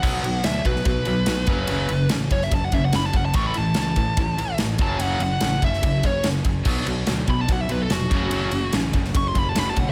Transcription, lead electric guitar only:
X:1
M:4/4
L:1/16
Q:1/4=145
K:F#m
V:1 name="Lead electric guitar"
f4 e2 B2 B8- | B4 z2 c e a f e f b a f a | c' b a2 a8 z2 a2 | f2 f4 e4 c2 z4 |
z6 b a f e B A F4- | F4 z4 c' ^b =b a b a f z |]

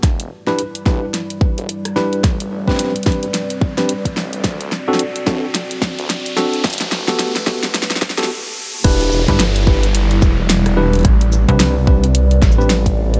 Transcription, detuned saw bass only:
X:1
M:4/4
L:1/16
Q:"Swing 16ths" 1/4=109
K:Em
V:1 name="Detuned saw bass" clef=bass
E,,,2 z4 B,,, z4 E,,, z4 | A,,,2 A,,,3 z2 A,,, z6 A,,,2 | D,,2 z4 A,,, z4 D,, z4 | G,,,2 G,,,3 z2 G,,, z8 |
E,,,2 E,,, z G,,,6 E,,,6 | A,,,3 z C,,6 A,,,6 |]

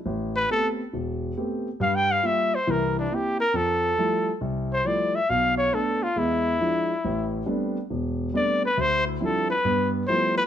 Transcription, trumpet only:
X:1
M:4/4
L:1/8
Q:"Swing" 1/4=138
K:Am
V:1 name="Trumpet"
z B A z4 z | (3f g f e c _B D G B | A4 z c d e | f ^c A F E4- |
E2 z4 d B | c E A B2 z c B |]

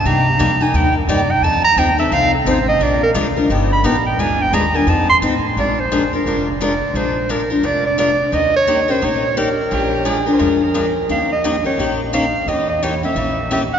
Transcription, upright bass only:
X:1
M:4/4
L:1/8
Q:"Swing" 1/4=174
K:Bbmix
V:1 name="Upright bass" clef=bass
C,2 F,,2 E,,2 _G,,2 | F,,2 E,,2 C,,2 =A,,,2 | B,,,2 D,,2 G,,,2 ^A,,,2 | D,,2 E,,2 F,,2 =A,,2 |
B,,,4 F,,,4 | B,,,4 F,,,4 | E,,4 B,,,4 | B,,,4 F,,4 |
E,,4 B,,,4 | =E,,4 B,,,4 |]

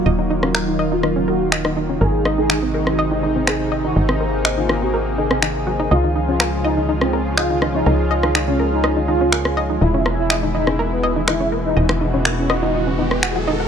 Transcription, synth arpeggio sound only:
X:1
M:4/4
L:1/16
Q:1/4=123
K:Abmix
V:1 name="Synth arpeggio sound"
e E E D B z e E E D B z e E E D | B z e E E C B z e E E C B z e E | E C B z e E E C B z E C E z G E | e E E D B z e E E D B z e E E D |
B z e E E D B z e E E D B z e E | E D B z e E E D B z e E E D B z | e E E D B z e E E D E z g G E g |]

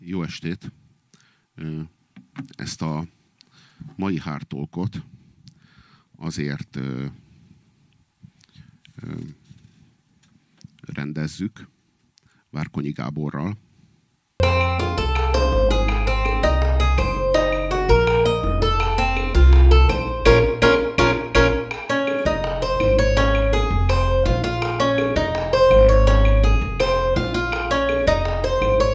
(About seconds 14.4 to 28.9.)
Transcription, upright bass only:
X:1
M:4/4
L:1/8
Q:1/4=165
K:Fphr
V:1 name="Upright bass" clef=bass
F,,3 C,,3 A,,,2- | A,,,3 C,,3 G,,,2- | G,,,3 B,,,3 F,,,2- | F,,,3 C,,3 B,,,2 |
B,,, z B,,, z B,,, z B,,, z | z3 F,,,3 A,,,2- | A,,,3 F,,,3 B,,,2- | B,,,3 F,,,3 A,,,2- |
A,,,3 F,,,3 B,,,2- | B,,,3 F,,,3 A,,,2 |]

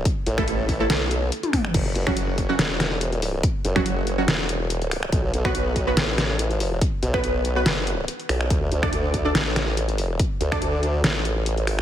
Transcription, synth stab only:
X:1
M:4/4
L:1/16
Q:"Swing 16ths" 1/4=142
K:F#m
V:1 name="Synth stab"
z3 [A,EA] z3 [A,EA] z8 | z3 [F,CF] z3 [F,CF] z8 | z3 [F,CF] z3 [F,CF] z8 | z3 [B,FB] z3 [B,FB] z8 |
z3 [B,FB] z3 [B,FB] z8 | z3 [DAd] z3 [DAd] z8 | z3 [DAd] z12 |]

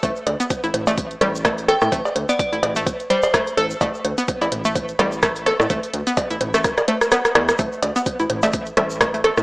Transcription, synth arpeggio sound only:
X:1
M:4/4
L:1/16
Q:"Swing 16ths" 1/4=127
K:Clyd
V:1 name="Synth arpeggio sound"
A, z2 B, z E z A, z2 G, z A, z A z | A, z2 B, z E z A, z2 G, z A, z A z | A, z2 B, z E z A, z2 G, z A, z A z | A, z2 B, z E z A, z2 A, z B, z A, z |
A, z2 B, z E z A, z2 G, z A, A, A z |]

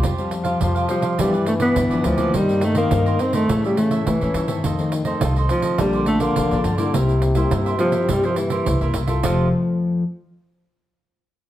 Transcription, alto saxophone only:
X:1
M:4/4
L:1/16
Q:1/4=104
K:F
V:1 name="Alto saxophone" clef=bass
z6 F,2 G,2 A, =B,3 F,2 | G,2 A, B,3 C A,2 G, A,2 E,3 z | z6 F,2 G,2 A, B,3 z2 | z6 F,2 G, F, E,4 z2 |
F,2 z12 z2 |]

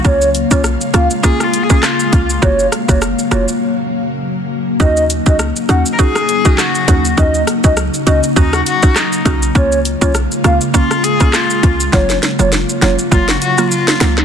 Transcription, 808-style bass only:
X:1
M:4/4
L:1/16
Q:"Swing 16ths" 1/4=101
K:Ebm
V:1 name="808-style bass" clef=bass
D,,3 C,,2 z D,, z6 z D,,2 | G,,,2 z F,,,2 z F,,, z8 z | E,,3 D,,2 z E,, z6 z E,,2 | E,,2 z D,,2 z D,, z E,,2 z4 C,,2 |
D,,3 C,,2 z D,, z6 z D,,2 | G,,,2 z F,,,2 z F,,, z G,,,2 z4 D,,2 |]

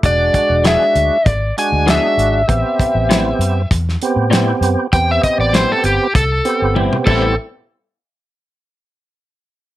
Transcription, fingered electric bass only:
X:1
M:4/4
L:1/16
Q:"Swing 16ths" 1/4=98
K:Ador
V:1 name="Fingered electric bass" clef=bass
E,,,2 z E,,,2 z D,, z ^G,,,2 z D,,2 z G,,,2 | A,,, z2 A,,,3 F,,2 E,,2 z A,,3 F,, z | E,,2 z A,,,2 z G,,, z C,,2 z G,,,2 z A,,,2 | z16 |]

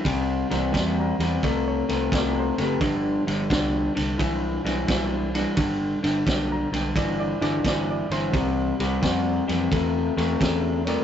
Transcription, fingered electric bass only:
X:1
M:4/4
L:1/8
Q:"Swing" 1/4=87
K:Gmix
V:1 name="Fingered electric bass" clef=bass
C,, C,, E,, E,, C,, C,, C,, ^F,,, | G,,, G,,, C,, C,, B,,, B,,, B,,,2 | G,,, G,,, B,,, B,,, G,,, G,,, G,,, G,,, | C,, C,, F,, F,, E,, E,, E,,2 |]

